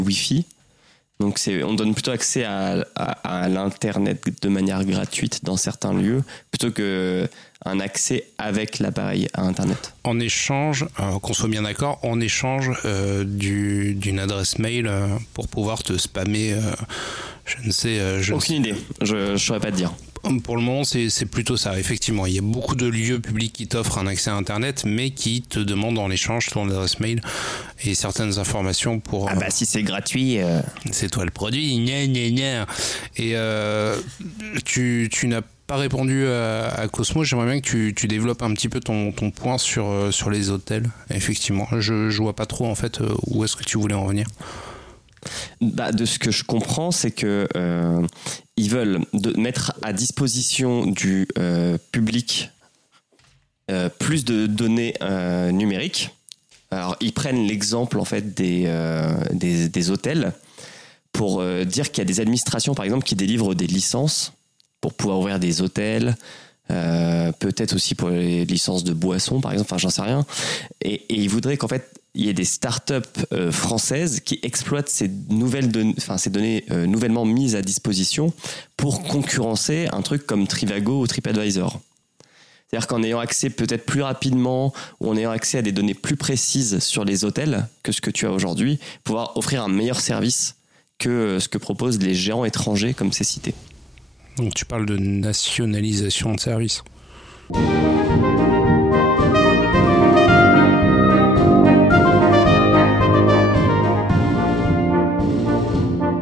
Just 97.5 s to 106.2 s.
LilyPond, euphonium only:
\new Staff \with { instrumentName = "Euphonium" } { \time 2/4 \key ees \major \tempo 4 = 110 g'2~ | g'2 | f'2 | ees'8 g'8 f'8 ees'8 |
f'4 c'4 | ees'4. r8 | d'2~ | d'4. r8 | }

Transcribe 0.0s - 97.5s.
Wi-Fi. Donc c'est, on donne plutôt accès à, à, à l'internet de manière gratuite dans certains lieux, plutôt que un accès avec l'appareil à internet. En échange, euh, qu'on soit bien d'accord, en échange euh, du- d'une adresse mail euh, pour pouvoir te spammer, euh, je ne sais, euh, je ne Aucune idée, je ne saurais pas te dire. Pour le moment, c'est plutôt ça. Effectivement, il y a beaucoup de lieux publics qui t'offrent un accès à Internet, mais qui te demandent en échange ton adresse mail et certaines informations pour. Ah bah si c'est gratuit, euh, c'est toi le produit, gna gna gna. Et euh, tu, tu n'as pas répondu à, à Cosmo. J'aimerais bien que tu, tu développes un petit peu ton, ton point sur, euh, sur les hôtels. Effectivement, je, je vois pas trop en fait où est-ce que tu voulais en venir. Bah, de ce que je comprends, c'est que euh, ils veulent mettre à disposition du euh, public euh, plus de données numériques. Alors, ils prennent l'exemple en fait des, des, hôtels pour dire qu'il y a des administrations, par exemple, qui délivrent des licences pour pouvoir ouvrir des hôtels, peut-être aussi pour les licences de boissons, par exemple, enfin, j'en sais rien. Et, et ils voudraient qu'en fait, il y ait des startups euh, françaises qui exploitent ces nouvelles données, ces euh, nouvellement mises à disposition pour concurrencer un truc comme Trivago ou TripAdvisor. C'est-à-dire qu'en ayant accès peut-être plus rapidement ou en ayant accès à des données plus précises sur les hôtels que ce que tu as aujourd'hui, pouvoir offrir un meilleur service que euh, ce que proposent les géants étrangers comme c'est cité. Donc tu parles de nationalisation de services.